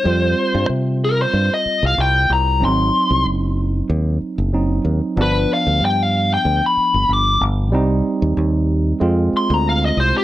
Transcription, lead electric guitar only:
X:1
M:4/4
L:1/16
Q:"Swing 16ths" 1/4=94
K:Cm
V:1 name="Lead electric guitar"
c4 z2 B c2 e2 f g2 b2 | c'4 z12 | =B2 f2 g f2 g2 =b3 d'2 z2 | z8 z2 c' b f e c G |]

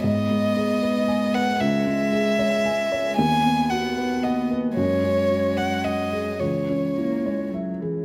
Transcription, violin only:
X:1
M:3/4
L:1/8
Q:1/4=113
K:C#m
V:1 name="Violin"
d4- d f | e6 | g2 f2 d z | c3 f d2 |
c4 z2 |]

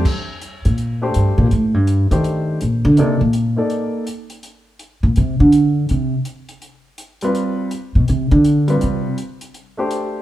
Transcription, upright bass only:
X:1
M:4/4
L:1/8
Q:"Swing" 1/4=164
K:Eblyd
V:1 name="Upright bass" clef=bass
z3 B,,3 G,, B,, | A,, G,,2 E,3 B,, D, | C, B,,2 z4 z | z3 B,, C, D,3 |
C, z6 z | z3 _C, =C, D,3 | C, z6 z |]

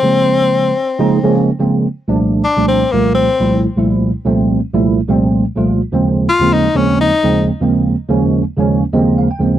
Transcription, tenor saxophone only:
X:1
M:4/4
L:1/8
Q:"Swing 16ths" 1/4=125
K:Cphr
V:1 name="Tenor saxophone"
C6 z2 | z2 =D C B, C2 z | z8 | z2 F E D E2 z |
z8 |]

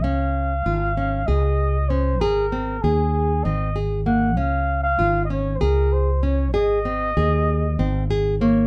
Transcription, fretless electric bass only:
X:1
M:7/8
L:1/8
Q:1/4=97
K:Db
V:1 name="Fretless electric bass" clef=bass
D,,2 A,,,2 D,,3 | A,,,2 E,,2 A,,,3 | D,,2 A,,,2 D,,3 | A,,,2 E,,2 A,,,3 |]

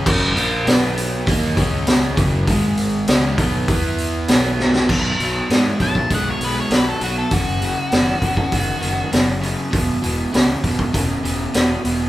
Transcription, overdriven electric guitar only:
X:1
M:4/4
L:1/8
Q:1/4=99
K:B
V:1 name="Overdriven electric guitar" clef=bass
[F,,C,F,] [A,,^E,A,] [B,,F,B,]2 [D,A,D] [C,G,C]2 [F,,C,F,] | [G,,D,G,]2 [C,G,C] [B,,F,B,] [E,B,E]2 [B,,F,B,]2 | [B,,F,] [B,,F,] [B,,G,] [B,,F,] [B,,G,] [B,,G,] [B,,F,] [B,,F,] | [F,,C,] [F,,C,] [F,,D,] [F,,C,] [F,,D,] [F,,D,] [F,,C,] [F,,C,] |
[E,,B,,] [E,,B,,] [E,,C,] [E,,B,,] [E,,C,] [E,,C,] [E,,B,,] [E,,B,,] |]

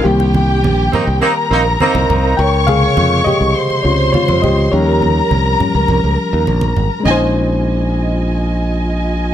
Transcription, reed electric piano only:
X:1
M:4/4
L:1/8
Q:1/4=103
K:Bbdor
V:1 name="Reed electric piano"
G6 z2 | [Bg] [Af]2 [Ge]2 [Fd] [Fd] [Ge] | [Gd]6 z2 | [A,DEc]8 |]
V:2 name="Reed electric piano" clef=bass
[E,G,B,] z6 z | z [C,D,A,]4 [D,A,C] z2 | [F,G,D]3 [F,G,D] z4 | z8 |]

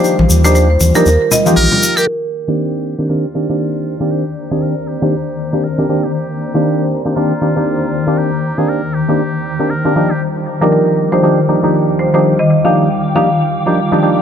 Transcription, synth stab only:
X:1
M:4/4
L:1/16
Q:"Swing 16ths" 1/4=118
K:Cm
V:1 name="Synth stab"
[F,B,DEG] z2 [F,B,DEG]2 z2 [F,B,DEG] z3 [F,B,EFG]4- [F,B,EFG] | z3 [E,B,CDG]4 [E,B,CDG] [E,B,CDG] z [E,B,CDG] [E,B,CDG]4 [E,B,CDG]- | [E,B,CDG] z2 [E,B,CDG]2 z2 [E,B,CDG] z3 [E,B,CDG] z [E,B,CDG] [E,B,CDG] z | z3 [E,B,CDG]4 [E,B,CDG] [E,B,CDG] z [E,B,CDG] [E,B,CDG]4 [E,B,CDG]- |
[E,B,CDG] z2 [E,B,CDG]2 z2 [E,B,CDG] z3 [E,B,CDG] z [E,B,CDG] [F,B,DEG] z | z3 [F,B,DEG]4 [F,B,DEG] [F,B,DEG] z [F,B,DEG] [F,B,DEG]4 [F,B,DEG]- | [F,B,DEG] z2 [F,B,DEG]2 z2 [F,B,DEG] z3 [F,B,DEG] z [F,B,DEG] [F,B,DEG] z |]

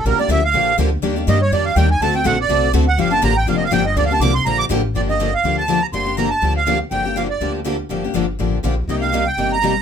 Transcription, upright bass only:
X:1
M:4/4
L:1/8
Q:"Swing" 1/4=244
K:Gm
V:1 name="Upright bass" clef=bass
B,,, z D,,2 B,,,2 D,,2 | E,,2 G,,2 F,,2 E,,2 | D,,2 B,,,2 C,,2 D,,2 | G,,,2 A,,,2 F,,,2 G,,,2 |
D,,2 C,,2 B,,,2 A,,,2 | G,,,4 D,,4 | G,,,4 D,,4 | G,,,4 D,,4 |
G,,,2 G,,,2 A,,,2 B,,,2 | C,,4 G,,,4 |]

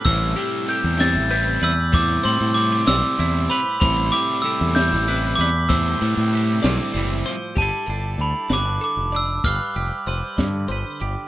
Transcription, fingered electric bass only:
X:1
M:6/8
L:1/16
Q:3/8=64
K:C
V:1 name="Fingered electric bass" clef=bass
A,,,2 z3 E,,2 A,,,3 E,,2- | E,,2 A,, A,,3 B,,, z E,,2 z2 | A,,,2 z3 E,,2 A,,,3 E,,2- | E,,2 A,, A,,3 B,,, z ^F,,,2 z2 |
G,,, z G,,,2 D,, z G,,,2 z F,,,3 | G,,, z F,,, z F,,, z G,,2 G,,, z G,,, z |]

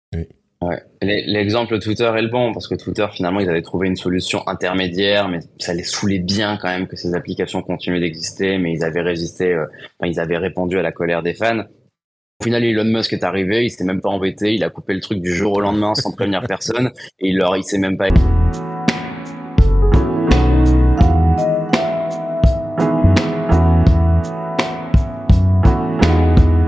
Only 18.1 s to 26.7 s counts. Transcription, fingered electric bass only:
X:1
M:4/4
L:1/16
Q:"Swing 16ths" 1/4=84
K:Bmix
V:1 name="Fingered electric bass" clef=bass
E,,,2 z6 F,,,2 z2 B,,,4 | E,,2 z8 z F,, z2 E,,2 | E,,2 z6 F,,2 z2 E,,4 |]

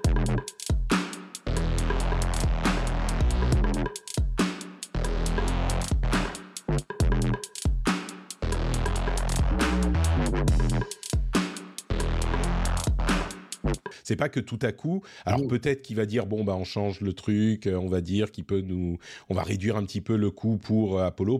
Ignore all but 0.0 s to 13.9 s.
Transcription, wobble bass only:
X:1
M:4/4
L:1/16
Q:"Swing 16ths" 1/4=138
K:Ephr
V:1 name="Wobble bass" clef=bass
E,,,3 z12 z | z16 | E,,,3 z12 z | z12 z G,,, z2 |
E,,,3 z12 z | z6 z B,,,4 z2 G,,,3 | E,,,3 z12 z | z12 z G,,, z2 |]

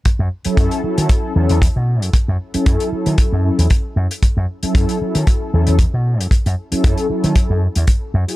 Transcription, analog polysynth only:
X:1
M:4/4
L:1/16
Q:"Swing 16ths" 1/4=115
K:F#dor
V:1 name="Analog polysynth"
z3 [F,CEA]3 [F,CEA]4 [F,CEA]2 z4 | z3 [F,CEA]3 [F,CEA]4 [F,CEA]2 z4 | z3 [F,CEA]3 [F,CEA]4 [F,CEA]2 z4 | z3 [F,CEA]3 [F,EA]4 z4 z [F,CEG] |]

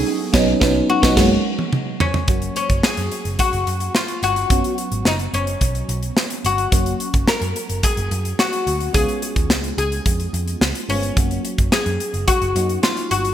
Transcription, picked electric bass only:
X:1
M:4/4
L:1/16
Q:1/4=108
K:F#
V:1 name="Picked electric bass" clef=bass
z2 B,,,2 B,,,2 z B,,, F,,,2 z6 | F,,,2 z F,,, z F,, z F,,, z F,,, F,,2 z2 =G,,,2 | F,,, z2 G,,, F,,,2 F,,,2 B,,,2 B,,,2 z2 =G,,,2 | F,,,2 z F,,, z F,, z F,,, z F,,, F,,2 z2 =D,,2 |
C,, z2 D,, C,,2 C,,2 E,,2 E,,2 C,, z =G,,,2 | F,,,2 z F,,, z F,, z F,,, z F,,, F,,2 z2 =G,,,2 |]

